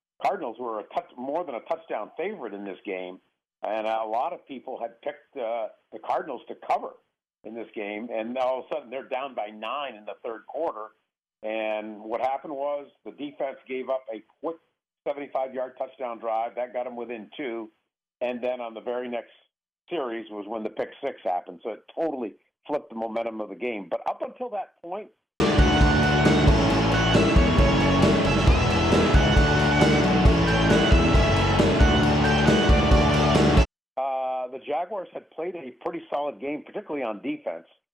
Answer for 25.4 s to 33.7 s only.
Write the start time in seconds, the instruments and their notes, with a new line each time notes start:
Already playing: overdriven electric guitar D3 A3 D4 F#4, distorted electric guitar D3 A3 D4 F#4, reed electric piano D4 F#4 A4 D5, lead electric guitar D5
25.57 picked electric bass D2, overdriven electric guitar D3, distorted electric guitar A3 D4 F#4, lead electric guitar F#5, kick, crash
25.71 snare
25.79 picked electric bass D2, distorted electric guitar D3 A3 D4 F#4, reed electric piano D4 F#4 A4 D5, kick, crash
26.02 distorted electric guitar A3 D4 F#4, crash
26.24 distorted electric guitar D3 A3 D4 F#4, reed electric piano D4 F#4 A4 D5, snare, crash
26.46 picked electric bass A1, distorted electric guitar A2 E3 A3 C#4 E4, reed electric piano C#4 E4 A4 C#5, kick, crash
26.60 snare
26.68 picked electric bass A1, distorted electric guitar A2 E3 A3 C#4 E4, crash
26.90 distorted electric guitar A3 C#4 E4, lead electric guitar F#5, crash
27.13 distorted electric guitar A2 E3 A3 C#4 E4, reed electric piano C#4 E4 A4 C#5, lead electric guitar E5, snare, crash
27.36 picked electric bass E2, overdriven electric guitar A2 E3, distorted electric guitar A3 C#4 E4, lead electric guitar C#5, kick, crash
27.58 picked electric bass F#1, distorted electric guitar E3 A3 C#4 E4, reed electric piano C#4 E4 A4 C#5, lead electric guitar C#5, kick, crash
27.80 distorted electric guitar A3 C#4 E4, crash
28.02 distorted electric guitar A2 E3 A3 C#4 E4, reed electric piano C#4 E4 A4 C#5, snare, crash
28.24 picked electric bass F#1, distorted electric guitar A3 C#4 E4, lead electric guitar E5, crash
28.37 snare
28.46 picked electric bass E1, overdriven electric guitar E2 B2, distorted electric guitar E3 G#3 B3 E4, reed electric piano B3 E4 G#4 B4, lead electric guitar E5, kick, crash
28.69 distorted electric guitar G#3 B3 E4, crash
28.91 distorted electric guitar E3 G#3 B3 E4, reed electric piano B3 E4 G#4 B4, snare, crash
29.14 picked electric bass C#2, distorted electric guitar G#3 B3 E4, lead electric guitar F#5, kick, crash
29.35 picked electric bass D2, distorted electric guitar D3 A3 D4 F#4, reed electric piano D4 F#4 A4 D5, kick, crash
29.58 distorted electric guitar A3 D4 F#4, crash
29.80 distorted electric guitar D3 A3 D4 F#4, reed electric piano D4 F#4 A4 D5, snare, crash
30.03 picked electric bass B1, distorted electric guitar A3 D4 F#4, crash
30.25 picked electric bass A1, distorted electric guitar A2 E3 A3 C#4 E4, reed electric piano C#4 E4 A4 C#5, kick, crash
30.47 distorted electric guitar A3 C#4 E4, lead electric guitar G5, crash
30.69 distorted electric guitar A2 E3 A3 C#4 E4, reed electric piano C#4 E4 A4 C#5, lead electric guitar F#5, snare, crash
30.91 picked electric bass E2, distorted electric guitar A3 C#4 E4, lead electric guitar E5, kick, crash
31.13 picked electric bass F#1, overdriven electric guitar A2, distorted electric guitar E3 A3 C#4 E4, reed electric piano C#4 E4 A4 E5, lead electric guitar E5, kick, crash
31.35 distorted electric guitar A3 C#4 E4, crash
31.57 distorted electric guitar A2 E3 A3 C#4 E4, reed electric piano C#4 E4 A4 C#5, snare, crash
31.80 picked electric bass D2, distorted electric guitar D3 A3 D4 F#4, reed electric piano D4 F#4 A4 D5, lead electric guitar F#5, kick, crash
32.02 distorted electric guitar D3 A3 D4 F#4, crash
32.24 distorted electric guitar A3 D4 F#4, lead electric guitar G5, crash
32.46 distorted electric guitar D3 A3 D4 F#4, reed electric piano D4 F#4 A4 B4, lead electric guitar F#5, snare, crash
32.68 picked electric bass D2, overdriven electric guitar D3, distorted electric guitar A3 D4 F#4, lead electric guitar D5, kick, crash
32.90 picked electric bass D2, distorted electric guitar D3 A3 D4 F#4, reed electric piano D4 F#4 A4 D5, lead electric guitar D5, kick, crash
33.12 distorted electric guitar A3 D4 F#4, crash
33.34 distorted electric guitar D3 A3 D4 F#4, reed electric piano D4 F#4 A4 D5, snare, crash
33.57 picked electric bass A1, distorted electric guitar A2 E3 A3 C#4 E4, reed electric piano C#4 E4 A4 C#5, lead electric guitar E5, kick, crash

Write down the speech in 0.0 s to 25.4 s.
Cardinals were a touch more than a touchdown favorite in this game, and a lot of people had picked uh, the Cardinals to cover in this game, and all of a sudden they're down by nine in the third quarter and what happened was the defense gave up a quick 75 yard touchdown drive. That got them within two. And then on the very next series was when the pick six happened. So it totally flipped the momentum of the game. But up until that point,